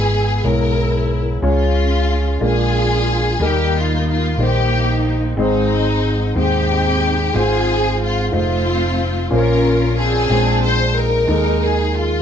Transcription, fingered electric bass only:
Already playing: G#1
0.44 B1
1.42 C#2
2.41 A#1
3.40 D#2
4.38 A#1
5.37 G#1
6.36 D#2
7.34 G#1
8.33 F1
9.32 A#1
10.30 A#1
11.28 D#2

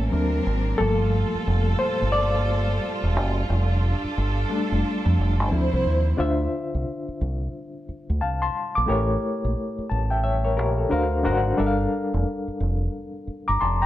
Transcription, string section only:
0.11 F#3 C4 D4 A#4
0.78 A#2 G3 F4 A4
3.48 D4 A4
5.50 F3 E4 C5

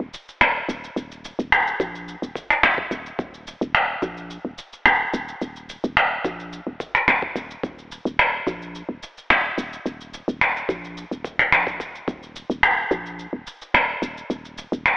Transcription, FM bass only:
0.00 D#1
0.41 D#1
0.69 D#1
0.96 D#1
1.39 D#1
1.80 A#1
2.22 D#1
2.63 D#1
2.91 D#1
3.19 D#1
3.61 D#1
4.02 A#1
4.45 D#1
4.86 D#1
5.14 D#1
5.42 D#1
5.84 D#1
6.25 A#1
6.67 D#1
7.08 D#1
7.36 D#1
7.64 D#1
8.05 D#1
8.47 A#1
8.89 D#1
9.30 D#1
9.58 D#1
9.86 D#1
10.28 D#1
10.69 A#1
11.11 D#1
11.52 A#1
11.80 D#1
12.08 D#1
12.50 D#1
12.91 A#1
13.33 D#1
13.74 D#1
14.02 D#1
14.30 D#1
14.72 D#1

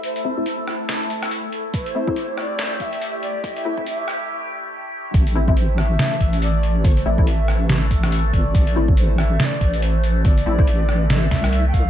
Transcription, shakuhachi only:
0.04 C5
1.74 B4
1.87 C5
2.37 E5
2.42 D5
2.80 E5 F5
3.22 D5
3.44 D#5
3.55 E5
5.57 C5
5.78 E5
6.42 D5
6.85 C5
7.06 D5
7.27 E5
8.33 D5
8.97 C5
9.18 E5
9.40 E5
9.44 D5
9.82 C5
10.25 D5
11.10 E5
11.68 G5
11.73 F5

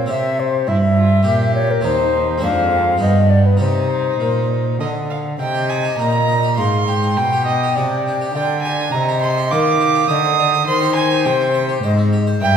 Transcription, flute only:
0.10 E5
0.40 C5
0.68 E5
1.55 C#5
1.71 A#4
1.85 C5
2.44 F5
3.02 D#5
3.30 D5
3.46 B4
3.60 C5
5.40 D#5
6.58 F5
6.88 G5
8.36 D5
8.92 D#5
9.51 F5
10.10 D#5
10.38 D5
10.67 C5
11.84 D#5
12.41 E5

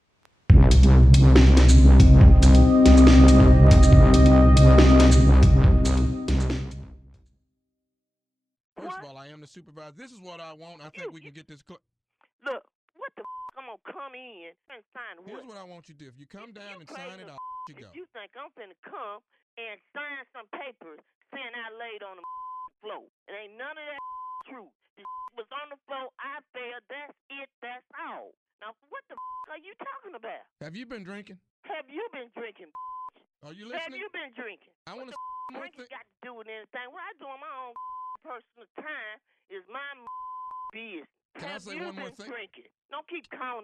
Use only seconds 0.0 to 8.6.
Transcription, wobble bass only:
0.50 C2
1.14 C2
1.78 C2
2.86 C2
3.28 C2
3.93 C2
4.57 C2
5.21 C2
6.28 C2
6.71 C2

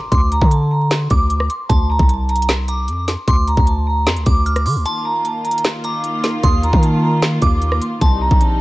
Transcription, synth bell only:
0.12 C6
1.11 D6
1.69 A5
2.68 A#5
3.28 C6
4.26 D6
4.46 F6
4.66 D6
4.86 A5
5.85 A#5
6.43 C6
7.42 D6
8.01 A5

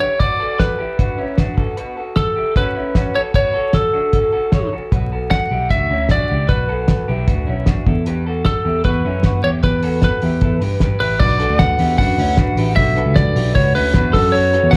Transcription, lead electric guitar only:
0.00 C#5
0.19 D5
0.59 B4
2.17 A4
2.57 B4
3.15 C#5
3.36 C#5
3.74 A4
5.31 F#5
5.71 E5
6.11 D5
6.49 B4
8.46 A4
8.85 B4
9.44 C#5
9.64 B4
10.04 B4
11.00 B4
11.20 D5
11.59 F#5
11.98 F#5
12.76 E5
13.16 D5
13.55 C#5
13.75 B4
14.13 A4
14.32 C#5
14.71 F#5

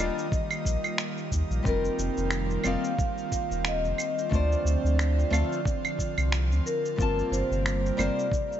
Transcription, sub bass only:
0.65 A#1
1.32 D#2
1.50 A#1
1.65 F1
1.99 F1
2.18 F1
2.65 F1
3.51 D#1
3.84 F1
4.32 D2
4.65 D2
4.84 D2
5.32 D2
6.18 C2
6.51 D2
6.98 G1
7.31 G1
7.51 G1
7.99 G1

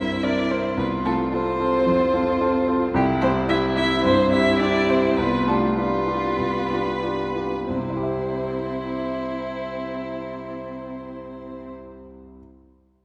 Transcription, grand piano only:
Already playing: C2 G2 C4 E4 A#4
0.23 C4 E4 A#4
0.51 C4 E4 A#4
0.77 C2
1.05 C4 F4 A4
1.33 C4 F4 A4
1.59 C4 F4 A4
1.86 F2
2.13 C4 F4 A4
2.41 C4 F4 A4
2.68 C4 F4 A4
2.94 C2
3.22 C4 E4 G4
3.49 C4 E4 G4
3.76 C4 E4 G4
4.04 G2
4.32 C4 E4 G4
4.60 C4 E4 G4
4.89 C4 E4 G4
5.18 C2
5.47 D4 F4 G4
5.77 D4 F4 G4
6.07 D4 F4 G4
6.38 C2
6.70 D4 F4 G4
7.02 D4 F4 G4
7.36 D4 F4 G4
7.69 C2
7.76 C3
7.83 C4
7.90 E4
7.97 G4
8.03 E5

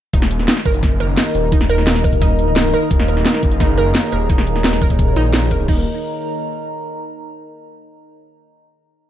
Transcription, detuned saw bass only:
0.13 D#1
0.65 F#1
1.35 D#1
1.87 D#1
2.91 D#1
3.43 F#1
4.12 D#1
4.64 D#1
4.99 D#1
5.16 A#1
5.68 D#1

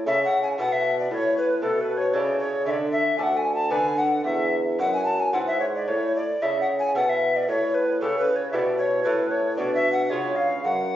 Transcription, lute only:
0.06 C#3 A3 E4 A4
0.58 B2 A3 E4 A4
1.11 A2
1.62 B2 E4 A4
2.13 C#3 E4 A4
2.66 D3
3.18 D2 D4 A4
3.70 D3 B3 B4
4.24 E2
4.78 F#2 G#3 E4 B4
5.33 G#2 G#3 E4 B4
5.88 A2
6.42 C#3 A3 E4 A4
6.95 B2 A3 E4 A4
7.49 A2
8.01 C#3 A3 E4 G4
8.53 B2 A3 E4 G4
9.05 A2 C#4 E4 A4
9.57 B2 B3 D4 F#4
10.11 C#3 G#3 B3 F4
10.64 F#2

